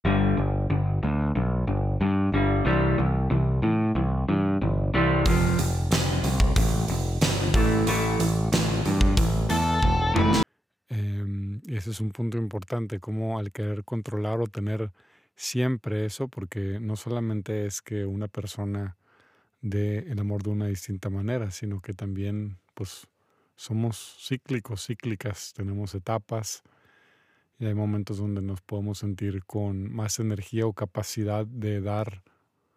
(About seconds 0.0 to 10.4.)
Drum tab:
HH |----------------|----------------|o-o-o-o-o-o-o-o-|o-o-o-o-o-o-----|
SD |----------------|----------------|----o-------o---|----o----------o|
T2 |----------------|----------------|----------------|--------------o-|
BD |----------------|----------------|o------oo-----o-|-------oo---o---|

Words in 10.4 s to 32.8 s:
Em, y ese es un punto importante, como al querer controlar o tener siempre eso, porque no solamente es que una persona dé el amor de una distinta manera, sino que también pues somos cíclicos, cíclicas, tenemos etapas y hay momentos donde nos podemos sentir con más energía o capacidad de dar